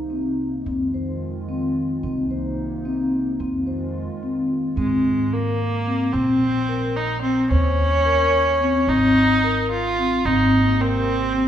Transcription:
Already playing: C2 C3 A#3 D#4
0.10 C4
0.64 F2 D#3 G#3 C4 F4
0.94 C5
1.49 C4
2.02 C2 C3 A#3 C4 D#4
2.31 C5
2.85 C4
3.38 F2 D#3 G#3 C4 F4
3.67 C5
4.23 C4
4.77 G#2 G#3 C4
5.33 A#3 A#4
5.87 C4
6.13 A#1 C4
6.69 A#4
6.97 D#4
7.22 C4
7.51 D#2 C#4 C5
8.05 A#4
8.61 C4
8.88 G#1 C4 D#4
9.44 A#4
9.72 F4
9.99 C4
10.23 G#1 C3 A#3 C4 D#4 G4
10.80 C4 A#4
11.34 C4

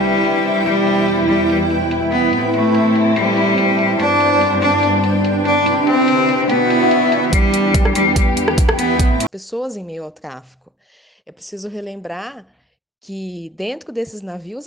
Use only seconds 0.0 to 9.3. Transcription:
Already playing: C2 C3 G3 E4 G5
0.04 closed hi-hat
0.25 closed hi-hat
0.45 closed hi-hat
0.66 E2 B2 G3, closed hi-hat
0.87 closed hi-hat
0.92 B4
1.08 closed hi-hat
1.29 G3, closed hi-hat
1.50 closed hi-hat
1.70 closed hi-hat
1.91 closed hi-hat
2.12 B3, closed hi-hat
2.33 A2 A3 C4 E4, closed hi-hat
2.54 A3, closed hi-hat
2.60 C5
2.75 closed hi-hat
2.95 closed hi-hat
3.08 A5
3.16 G3, closed hi-hat
3.37 closed hi-hat
3.58 closed hi-hat
3.79 closed hi-hat
4.00 G2 G3 B3 D4, closed hi-hat
4.18 G5, closed hi-hat
4.41 closed hi-hat
4.62 D4, closed hi-hat
4.83 closed hi-hat
5.04 closed hi-hat
5.25 closed hi-hat
5.45 D4, closed hi-hat
5.66 C3 C4 E4 G4, closed hi-hat
5.87 C4, closed hi-hat
6.08 closed hi-hat
6.29 closed hi-hat
6.49 B2 B3 D4 F#4, closed hi-hat, swell
6.70 closed hi-hat
6.87 B4
6.91 closed hi-hat
7.12 closed hi-hat
7.33 E2 E3 G3 B3 E4 G4, kick, closed hi-hat
7.54 closed hi-hat
7.74 kick, closed hi-hat
7.85 cross-stick
7.94 G3 G5, closed hi-hat
8.16 kick, closed hi-hat
8.37 closed hi-hat
8.48 cross-stick
8.58 kick, closed hi-hat
8.69 cross-stick
8.79 B3, closed hi-hat
8.99 A2 A3 C4 E4, kick, closed hi-hat
9.20 A3, closed hi-hat

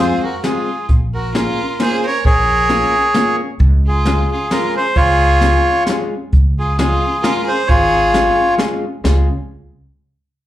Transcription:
Already playing: F2 G#3 F4
0.00 C4 F4 G#4 C5
0.23 F#4 A#4
0.44 G#3 C4 F4 G#4, snare, closed hi-hat
0.89 A#1, kick, closed hi-hat
1.14 F#4 A#4
1.35 A#3 C#4 F4 G#4 A#4, snare, closed hi-hat
1.80 A#3 C#4 F4 G#4 C5, snare, closed hi-hat
2.06 A#4 C#5
2.25 A#1 G#4 A#4 C#5, kick, closed hi-hat
2.69 A#3 C#4 F4 G#4, snare, closed hi-hat
3.14 A#3 C#4 F4 G#4, snare, closed hi-hat
3.59 C#2, kick, closed hi-hat
3.87 F4 G#4
4.05 G#3 C#4 F4 G#4, snare, closed hi-hat
4.32 F4 G#4
4.51 G#3 C#4 F4 G#4 A#4, snare, closed hi-hat
4.76 G#4 C5
4.96 C#2 F4 G#4 C#5, kick, closed hi-hat
5.41 G#3 C#4 F4 G#4, snare, closed hi-hat
5.86 G#3 C#4 F4 G#4, snare, closed hi-hat
6.32 C#2, kick, closed hi-hat
6.59 F4 G#4
6.77 G#3 C#4 F4 G#4, snare, closed hi-hat
7.21 G#3 C#4 F4 G#4 A#4, snare, closed hi-hat
7.47 G#4 C5
7.66 G#1 F4 G#4 C#5, kick, closed hi-hat
8.14 G#3 C#4 F4 G#4, snare, closed hi-hat
8.59 G#3 C#4 F4 G#4, snare, closed hi-hat
9.04 C#2 G#3 C#4 F4 G#4, snare, crash

